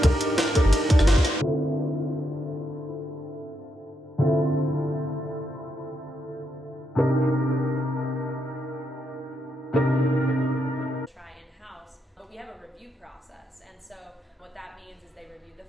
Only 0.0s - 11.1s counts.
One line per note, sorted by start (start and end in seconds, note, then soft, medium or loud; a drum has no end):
0.00 0.12 C2 loud
0.00 0.02 D4 loud
0.00 0.53 D4 loud
0.00 0.03 D#4 medium
0.00 0.53 D#4 medium
0.00 0.04 G4 medium
0.00 0.54 G4 medium
0.00 0.05 A#4 loud
0.00 0.92 D5 medium
0.00 kick loud
0.00 closed hi-hat loud
0.00 ride medium
0.05 0.54 A#4 loud
0.21 closed hi-hat medium
0.21 ride medium
0.38 snare loud
0.38 closed hi-hat loud
0.38 ride medium
0.54 0.87 D4 medium
0.54 0.88 D#4 medium
0.54 0.88 G4 medium
0.54 0.89 A#4 loud
0.54 kick medium
0.54 closed hi-hat medium
0.54 ride medium
0.64 0.72 G1 loud
0.73 closed hi-hat loud
0.73 ride medium
0.88 1.39 D4 medium
0.88 1.40 D#4 medium
0.88 1.40 G4 medium
0.88 1.41 D5 medium
0.88 kick loud
0.88 closed hi-hat medium
0.88 ride medium
0.99 1.07 G1 loud
0.99 cross-stick medium
1.07 1.16 G1 loud
1.07 snare loud
1.07 closed hi-hat loud
1.07 ride medium
1.16 kick medium
1.16 snare soft
1.25 cross-stick soft
1.25 closed hi-hat medium
1.25 ride medium
1.40 4.16 D3 medium
1.40 4.17 C4 medium
1.40 4.17 E4 medium
1.40 4.18 F4 medium
1.40 4.18 A4 medium
4.18 6.94 D3 medium
4.18 6.95 C4 medium
4.18 6.95 E4 medium
4.18 6.95 F4 medium
4.18 6.96 A4 medium
6.95 9.71 C3 medium
6.95 9.72 D4 medium
6.95 9.72 D#4 medium
6.95 9.73 G4 medium
6.95 9.73 A#4 medium
9.73 11.07 C3 medium
9.73 11.07 D4 medium
9.73 11.07 D#4 medium
9.73 11.07 G4 medium
9.73 11.07 A#4 medium